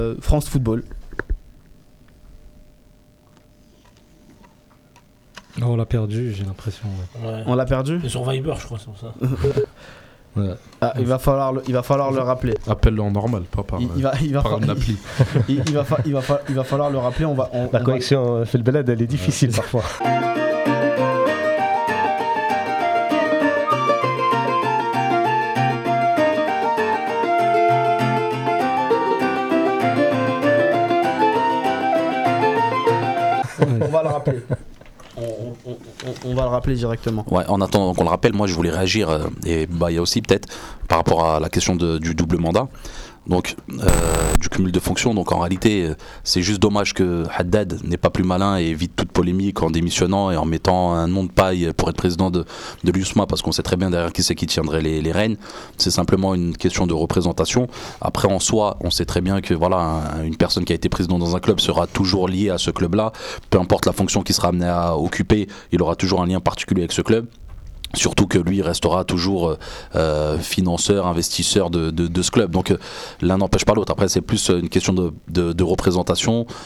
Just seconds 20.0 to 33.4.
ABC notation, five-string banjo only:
X:1
M:4/4
L:1/16
Q:"Swing" 1/4=197
K:Fmix
V:1 name="Five-string banjo"
F2 F2 E4 D2 D2 C4 | E4 G4 A2 G2 B2 A2 | G2 G2 F4 (3E2 E2 E2 D3 z | d2 d2 c2 c2 B3/2 d/2 c2 A2 B2 |
G2 F2 A4 G2 z2 F4 | (3E2 E2 E2 G2 B2 A2 G2 B2 F2- | F12 z2 F2 | [K:Cmix] G4 (3B2 B2 B2 G2 G2 E2 G2 |
F2 D2 C2 C2 D2 E2 F2 F2 | G2 A2 B4 G2 G2 E2 G2 | F2 A2 B2 c2 B2 G2 F2 G2 |]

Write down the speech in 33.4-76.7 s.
on va le rappeler. On, on- on- on- on va le rappeler directement. Ouais, en attendant qu'on le rappelle, moi je voulais réagir, euh, et bah, il y a aussi peut-être par rapport à la question du double mandat, donc euh, du cumul de fonctions. Donc en réalité, euh, c'est juste dommage que Haddad n'est pas plus malin et évite toute polémique en démissionnant et en mettant un nom de paille pour être président de, l'USMA, parce qu'on sait très bien derrière qui c'est qui tiendrait les, rênes. C'est simplement une question de représentation. Après, en soi, on sait très bien que voilà, un- une personne qui a été président dans un club sera toujours liée à ce club-là, peu importe la fonction qu'il sera amené à occuper, il aura toujours un lien particulier avec ce club. Surtout que lui restera toujours euh, euh, financeur, investisseur de, ce club. Donc euh, l'un n'empêche pas l'autre. Après, c'est plus une question de, représentation,